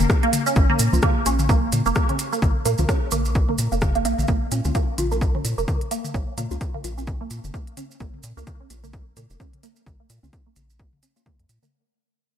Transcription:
0.10 kick, cross-stick, maracas
0.23 synth pluck A#3, closed hi-hat
0.33 closed hi-hat, high tom, maracas
0.46 synth pluck C#4, maracas
0.56 analog synth bass A#1, kick, maracas
0.70 synth pluck A#3, high tom
0.79 analog synth bass A#2, closed hi-hat, maracas
0.93 analog synth bass C#2, synth stab A#3 C#4 F4, low conga, maracas
1.02 synth pluck A#3, kick, cross-stick, closed hi-hat, high tom, maracas
1.26 analog synth bass A#1, synth stab A#3 C#4 F4, synth pluck C#4, closed hi-hat, maracas
1.39 high tom, maracas
1.49 synth pluck A#3, kick, low conga, maracas
1.72 analog synth bass A#2, closed hi-hat, high tom, maracas
1.86 analog synth bass F1, synth pluck A#3, maracas
1.95 kick, cross-stick, maracas
2.09 synth pluck C#4, closed hi-hat, high tom
2.19 closed hi-hat, maracas
2.32 synth pluck A#3, maracas
2.42 analog synth bass A#1, kick, high tom, maracas
2.65 analog synth bass A#2, synth pluck A#3, closed hi-hat, maracas
2.78 analog synth bass C#2, synth stab A#3 C#4 F4, high tom, low conga, maracas
2.89 synth pluck C#4, kick, cross-stick, closed hi-hat, maracas
3.11 analog synth bass A#1, synth pluck A#3, closed hi-hat, high tom, maracas
3.25 maracas
3.35 kick, maracas
3.49 synth pluck A#3, high tom
3.58 analog synth bass A#2, closed hi-hat, maracas
3.72 analog synth bass F1, synth pluck A#3, maracas
3.81 kick, cross-stick, high tom, maracas
3.95 synth pluck A#3, closed hi-hat
4.05 analog synth bass A#1, synth pluck A#3, closed hi-hat, maracas
4.18 analog synth bass A#1, high tom, maracas
4.28 analog synth bass A#1, synth pluck A#3, kick, high tom, maracas
4.51 analog synth bass A#2, synth pluck C#4, closed hi-hat, maracas
4.65 analog synth bass C#2, synth stab A#3 C#4 F4, high tom, maracas
4.75 synth pluck A#3, kick, closed hi-hat, maracas
4.98 analog synth bass A#1, synth stab A#3 C#4 F4, closed hi-hat, high tom, maracas
5.11 synth pluck A#3, maracas
5.21 kick, maracas
5.35 synth pluck C#4, high tom
5.45 analog synth bass A#2, closed hi-hat, maracas
5.58 analog synth bass F1, synth pluck A#3, maracas
5.68 kick, high tom, maracas
5.81 closed hi-hat
5.91 synth pluck A#3, closed hi-hat, maracas
6.04 high tom, maracas
6.14 analog synth bass A#1, synth pluck C#4, kick, maracas
6.38 analog synth bass A#2, synth pluck A#3, closed hi-hat, high tom, maracas
6.51 analog synth bass C#2, synth stab A#3 C#4 F4, maracas
6.61 kick, closed hi-hat, maracas
6.74 synth pluck A#3, high tom
6.84 analog synth bass A#1, synth stab A#3 C#4 F4, closed hi-hat, maracas
6.98 synth pluck C#4, maracas
7.07 kick, high tom, maracas
7.21 synth pluck A#3
7.30 analog synth bass A#2, closed hi-hat, maracas
7.44 analog synth bass F1, high tom, maracas
7.54 synth pluck A#3, kick, maracas
7.67 closed hi-hat
7.77 synth pluck C#4, closed hi-hat, high tom, maracas
7.91 maracas
8.00 analog synth bass A#1, synth pluck A#3, kick, maracas
8.14 high tom
8.23 analog synth bass A#2, closed hi-hat, maracas
8.37 analog synth bass C#2, synth stab A#3 C#4 F4, synth pluck A#3, maracas
8.47 kick, closed hi-hat, high tom, maracas
8.60 synth pluck C#4
8.70 analog synth bass A#1, synth stab A#3 C#4 F4, closed hi-hat, maracas
8.84 synth pluck A#3, high tom, maracas
8.93 kick, maracas
9.16 analog synth bass A#2, synth pluck A#3, closed hi-hat, high tom, maracas
9.30 analog synth bass F1, maracas
9.40 synth pluck C#4, kick, maracas
9.53 closed hi-hat, high tom
9.63 synth pluck A#3, closed hi-hat, maracas
9.76 maracas
9.86 analog synth bass A#1, kick, high tom, maracas
10.00 synth pluck A#3
10.10 analog synth bass A#2, closed hi-hat, maracas
10.23 analog synth bass C#2, synth stab A#3 C#4 F4, synth pluck C#4, high tom, maracas
10.33 kick, closed hi-hat, maracas
10.46 synth pluck A#3
10.56 analog synth bass A#1, closed hi-hat, high tom, maracas
10.70 maracas
10.79 synth pluck A#3, kick, maracas
10.93 high tom
11.03 synth pluck C#4, closed hi-hat, maracas
11.16 synth stab A#3 C#4 F4, maracas
11.26 synth pluck A#3, kick, high tom, maracas
11.39 analog synth bass F2, closed hi-hat
11.49 analog synth bass A#2, closed hi-hat, maracas
11.63 synth pluck A#3, high tom, maracas

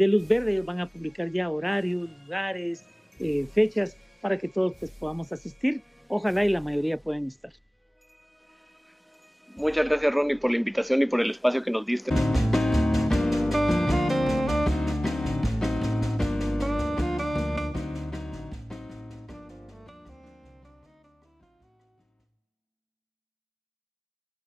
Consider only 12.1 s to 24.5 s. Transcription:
Already playing: nylon-string guitar D3 F#3 C4 D#4
12.15 upright bass A1, kick, snare
12.33 upright bass A1, nylon-string guitar A2, kick, snare
12.53 nylon-string guitar F#3 C4 D#4, cross-stick, snare
12.72 upright bass D2, snare
12.92 kick, snare
13.10 upright bass G1, nylon-string guitar G2 F3 A#3 D4, kick, cross-stick, snare
13.31 snare
13.50 snare
13.54 tenor saxophone D4
13.68 upright bass D2, nylon-string guitar F3 A#3 D4, kick, snare
13.87 upright bass D2, nylon-string guitar D3 F3 A#3 D4, kick, cross-stick, snare
13.92 tenor saxophone F4
14.08 tenor saxophone C4, snare
14.26 upright bass D2, snare
14.47 tenor saxophone D4, kick, snare
14.66 upright bass D2, nylon-string guitar D3 F#3 C4 D#4, kick, cross-stick, snare
14.86 snare
15.04 nylon-string guitar F#3 C4 D#4, cross-stick, snare
15.24 upright bass A1, kick, snare
15.43 upright bass A1, nylon-string guitar A2, kick, snare
15.61 nylon-string guitar F#3 C4 D#4, cross-stick, snare
15.81 upright bass A1, snare
16.01 kick, snare
16.19 upright bass G1, nylon-string guitar G2 F3 A#3 D4, kick, cross-stick, snare
16.40 snare
16.59 tenor saxophone D4, snare
16.78 upright bass D2, kick, snare
16.97 upright bass D2, nylon-string guitar D3 F3 A#3 D4, kick, cross-stick, snare
17.01 tenor saxophone F4
17.17 tenor saxophone D4, snare
17.35 upright bass D2, nylon-string guitar F3 A#3 D4, snare
17.56 tenor saxophone D4, kick, snare
17.74 upright bass D2, nylon-string guitar D3 F#3 C4 D#4, kick, cross-stick, snare
17.94 snare
18.12 nylon-string guitar F#3 C4 D#4, cross-stick, snare
18.32 upright bass A1, kick, snare
18.51 upright bass A1, nylon-string guitar A2, kick, snare
18.70 nylon-string guitar F#3 C4 D#4, cross-stick, snare
18.89 upright bass A1, snare
19.09 kick, snare
19.28 upright bass G1, nylon-string guitar G2 F3 A#3 D4, kick, cross-stick, snare
19.33 tenor saxophone D4
19.48 tenor saxophone F3, snare
19.68 tenor saxophone A3, snare
19.86 upright bass D2, nylon-string guitar F3 A#3 D4, tenor saxophone D4, kick, snare
20.05 upright bass D2, nylon-string guitar D3, kick, cross-stick, snare
20.09 tenor saxophone C4
20.23 nylon-string guitar F3 A#3 D4, snare
20.43 upright bass C2, snare
20.62 nylon-string guitar F#3 C4, tenor saxophone D4, kick, snare
20.82 upright bass D2, nylon-string guitar D3, kick, cross-stick, snare
20.86 tenor saxophone D#4
21.03 tenor saxophone D4, snare
21.22 tenor saxophone E4, cross-stick, snare
21.39 upright bass A1, nylon-string guitar F#3 C4 D#4, tenor saxophone F4, kick, snare
21.59 upright bass A1, nylon-string guitar A2, kick, snare
21.64 tenor saxophone F#4
21.80 cross-stick, snare
21.98 upright bass A1, nylon-string guitar F#3 C4 D#4, snare
22.18 kick, snare

